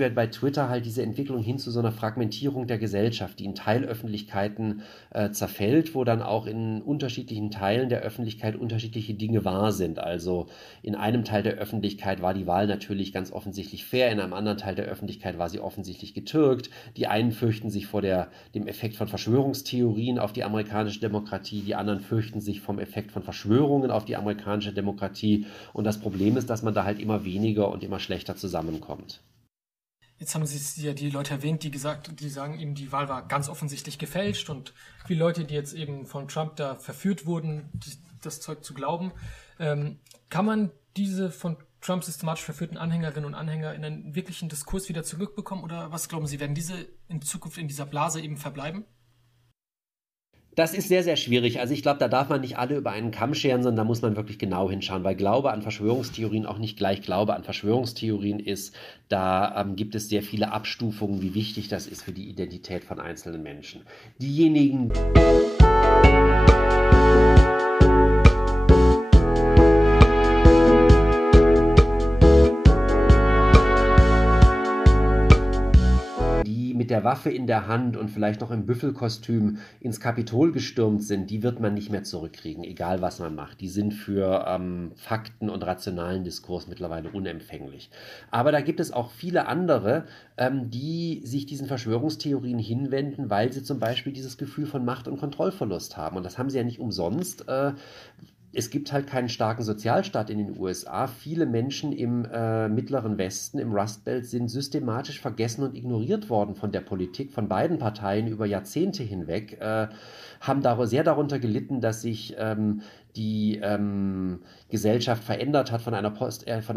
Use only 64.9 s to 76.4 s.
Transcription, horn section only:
65.59 68.65 C#4 medium
65.59 68.65 F#4 medium
65.59 68.65 A4 medium
69.13 72.18 B3 medium
69.13 72.18 E4 medium
69.13 72.18 G#4 loud
72.65 75.70 A3 medium
72.65 75.71 C#4 medium
72.65 75.70 F#4 loud
76.17 76.43 G#3 medium
76.17 76.43 B3 medium
76.17 76.43 E4 loud

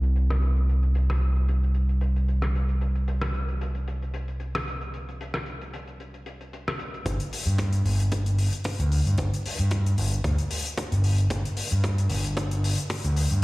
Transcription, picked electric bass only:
0.00 7.04 C2 medium
7.06 7.17 G1 medium
7.47 7.80 G2 medium
7.86 8.47 G1 medium
8.80 8.99 D2 medium
9.07 9.15 G2 medium
9.18 9.29 G1 medium
9.59 9.93 G2 medium
9.98 10.18 G1 medium
10.24 10.35 D2 medium
10.92 11.26 G1 medium
11.31 11.42 G1 loud
11.72 12.05 G2 medium
12.10 12.72 G1 medium
13.04 13.24 D2 medium
13.31 13.40 G2 medium

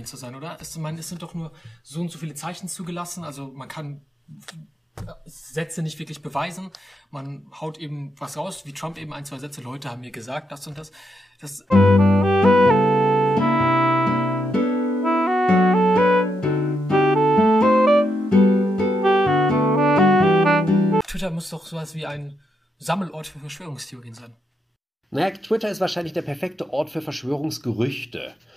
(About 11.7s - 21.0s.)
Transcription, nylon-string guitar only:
11.71 12.63 G2 medium
11.71 12.18 G3 soft
11.71 12.18 B3 medium
11.71 12.18 E4 medium
12.42 13.32 G3 medium
12.42 13.33 B3 medium
12.42 13.33 E4 medium
12.66 13.57 C#3 medium
13.36 14.03 A#3 medium
13.36 14.03 D4 medium
13.36 14.03 E4 medium
13.60 14.51 C3 medium
14.06 14.52 A#3 soft
14.06 14.52 D4 medium
14.06 14.52 E4 medium
14.54 15.45 B3 medium
14.54 15.17 D4 medium
14.54 15.17 A4 medium
14.54 15.17 C#5 medium
15.48 16.40 F#3 medium
15.48 15.78 D4 medium
15.48 15.78 A4 medium
15.48 15.79 C#5 medium
15.95 16.27 D4 medium
15.95 16.27 A4 soft
15.95 16.27 C#5 medium
16.42 17.34 D3 medium
16.42 16.73 C4 soft
16.42 16.73 D#4 medium
16.42 16.73 F#4 medium
16.89 17.36 C4 soft
16.89 17.36 D#4 soft
16.89 17.37 F#4 medium
17.37 18.29 A3 medium
17.61 18.27 C4 medium
17.61 18.27 D#4 medium
17.61 18.28 F#4 medium
18.31 19.23 G3 medium
18.31 18.61 B3 medium
18.31 18.61 F#4 medium
18.31 18.62 A4 medium
18.78 19.45 B3 soft
18.78 19.45 F#4 medium
18.78 19.45 A4 medium
19.26 20.17 D3 medium
19.49 19.92 B3 medium
19.49 19.92 F#4 medium
19.49 19.92 A4 medium
19.96 20.62 G3 medium
19.96 20.63 D4 medium
19.96 20.63 F#4 medium
20.20 21.01 E3 medium
20.67 20.98 G3 medium
20.67 20.98 D4 medium
20.67 20.99 F#4 medium

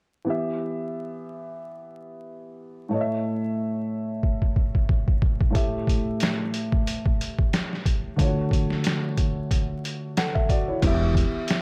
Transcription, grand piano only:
0.25 2.86 E3 medium
0.25 2.87 B3 medium
0.25 2.88 G4 medium
0.30 2.89 E5 medium
2.89 5.49 A2 medium
2.89 5.51 A3 medium
2.89 5.52 C#5 medium
2.94 3.00 D#5 medium
3.01 5.55 E5 medium
5.51 8.13 A2 medium
5.51 8.14 A3 medium
5.51 8.14 G4 medium
5.56 8.15 E5 medium
8.16 10.11 D3 medium
8.16 10.12 A3 medium
8.16 8.27 F4 medium
8.22 10.14 C#5 medium
8.26 10.16 F#4 medium
10.17 10.35 A4 medium
10.17 10.35 F#5 medium
10.35 10.49 E5 medium
10.50 10.68 F#4 medium
10.50 10.68 D5 medium
10.68 11.00 E4 medium
10.68 10.99 C#5 medium
10.82 11.61 E3 medium
10.82 11.61 B3 medium
10.82 11.61 G4 medium
10.87 11.61 E5 medium

